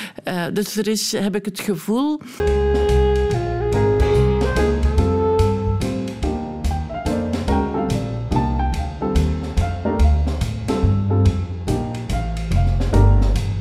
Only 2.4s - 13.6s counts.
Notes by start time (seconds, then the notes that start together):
Already playing: G#4
2.47 C#2, ride
2.74 snare
2.88 C2, hi-hat pedal, ride
3.15 ride
3.30 A#1, ride
3.34 F4
3.61 G#4
3.72 G#1 G#3 C4 F4 G#4 A#4, ride
3.99 G#4, kick, crash
4.13 C2, hi-hat pedal
4.41 C5, snare, ride
4.55 C#2 F3 A#3 D#4 G#4, hi-hat pedal, ride
4.83 A4, kick, ride
4.97 F2 G3 C4 F4 A4, ride
5.39 G2, hi-hat pedal, ride
5.66 kick
5.80 A2 G3 C4 F4 C5, hi-hat pedal, ride
6.08 ride
6.22 D2 F3 A#3 D#4 G4, ride
6.64 D#2, hi-hat pedal, ride
6.71 G5
6.89 E5, muted upright bass stroke
6.94 F5
7.05 F2 A#3 D#4 A4 C5, hi-hat pedal, ride
7.11 D5
7.33 snare, ride
7.47 D2 G#3 C#4 F#4 A#4, ride
7.52 G5
7.74 G3 C4 F4 A4 F5
7.89 A#1, hi-hat pedal, ride
7.94 D5
8.31 C2 F3 A#3 D#4 G4, ride
8.36 A5
8.59 G5
8.72 D2, ride
8.78 F5
9.01 G3 C4 F4 A4
9.15 D#2, hi-hat pedal, ride
9.43 snare
9.57 F2, hi-hat pedal, ride
9.61 F5
9.85 A3 D4 G4 A#4
9.99 D2 F5, ride
10.27 snare
10.41 A2, hi-hat pedal, ride
10.68 G3 C4 F4 A4, muted upright bass stroke, snare, ride
10.83 G2
11.10 G3 C4 F4 A4
11.25 F2, ride
11.67 A#1 F3 A#3 D#4 G4, hi-hat pedal, ride
11.94 ride
12.09 A1 F5, hi-hat pedal, ride
12.37 ride
12.51 F1, ride
12.56 F5
12.66 snare
12.80 snare
12.93 G1 A3 D4 G4 A#4, hi-hat pedal, ride
13.21 snare
13.34 A1, hi-hat pedal, ride